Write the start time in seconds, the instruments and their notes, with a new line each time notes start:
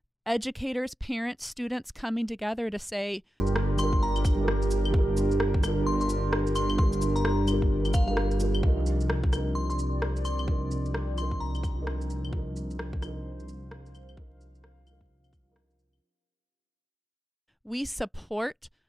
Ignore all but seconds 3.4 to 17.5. Already playing: detuned saw bass G1, felt piano G3 D4 F4 A#4, ambient pad G3 D4 G4 A#4, synth bell C6
3.47 shaker
3.56 cross-stick
3.75 felt piano G3 D4, synth bell C6, cabasa, claves, shaker
3.80 felt piano F4 A#4
3.93 kick
4.03 synth bell A#5
4.16 claves, shaker
4.25 kick, cabasa, claves, shaker
4.35 felt piano G3 D4
4.41 felt piano F4 A#4
4.48 cross-stick
4.62 shaker
4.71 cabasa, shaker
4.85 claves
4.91 felt piano G3 D4, kick
4.96 felt piano F4 A#4
5.17 cabasa, shaker
5.31 shaker
5.40 cross-stick
5.54 kick
5.60 felt piano G3 D4, cross-stick, cabasa, claves, shaker
5.65 felt piano F4 A#4
5.86 synth bell C6
6.01 synth bell C6, shaker
6.10 cabasa, shaker
6.33 cross-stick
6.47 shaker
6.55 synth bell C6, cabasa, claves, shaker
6.70 claves
6.77 felt piano G3 D4 F4 A#4, synth bell C6, kick
6.93 cabasa
7.02 cabasa, shaker
7.16 synth bell A#5, shaker
7.25 cross-stick
7.44 felt piano G3 D4, cabasa, claves, shaker
7.49 felt piano F4 A#4
7.62 kick
7.85 claves, shaker
7.94 synth bell F5, kick, cabasa, claves, shaker
8.06 felt piano G3 D4 F4, synth bell F5
8.11 felt piano A#4
8.17 cross-stick
8.31 shaker
8.39 felt piano G3 D4 F4 A#4, cabasa, shaker
8.55 claves
8.60 detuned saw bass C2, felt piano F3 D4, kick
8.64 ambient pad C4, felt piano D#4 A#4
8.86 shaker
9.01 ambient pad D5, shaker
9.10 cross-stick
9.24 kick
9.29 felt piano F3 D4, cross-stick, claves, shaker
9.34 felt piano D#4 A#4
9.55 synth bell C6
9.70 synth bell C6, shaker
9.79 shaker
10.02 cross-stick
10.16 shaker
10.25 synth bell C6, claves, shaker
10.39 claves
10.46 felt piano F3 D4 D#4, kick
10.51 felt piano A#4
10.71 shaker
10.86 shaker
10.94 cross-stick
11.14 felt piano F3 D4
11.18 felt piano D#4 A#4, synth bell C6, claves, shaker
11.31 kick
11.40 synth bell A#5
11.55 claves, shaker
11.63 kick, claves, shaker
11.74 felt piano F3 D4
11.80 felt piano D#4 A#4
11.87 cross-stick
12.01 shaker
12.10 shaker
12.25 ambient pad C5, claves
12.29 felt piano F3 D4, kick
12.35 felt piano D#4 A#4
12.56 shaker
12.71 shaker
12.79 cross-stick
12.93 kick
12.98 felt piano F3 D4, cross-stick, claves, shaker
13.04 felt piano D#4 A#4
13.25 ambient pad F5
13.40 shaker
13.49 shaker
13.71 cross-stick
13.86 shaker
13.95 claves, shaker
14.09 claves
14.16 felt piano F3 D4 D#4, kick
14.20 felt piano A#4
14.41 shaker
14.55 shaker
14.64 cross-stick
14.83 felt piano F3 D4, claves, shaker
14.88 felt piano D#4 A#4
15.01 kick
15.24 claves, shaker
15.33 kick, claves, shaker
15.43 felt piano F3 D4
15.49 felt piano D#4 A#4
15.56 cross-stick
15.71 shaker
15.79 shaker
15.93 claves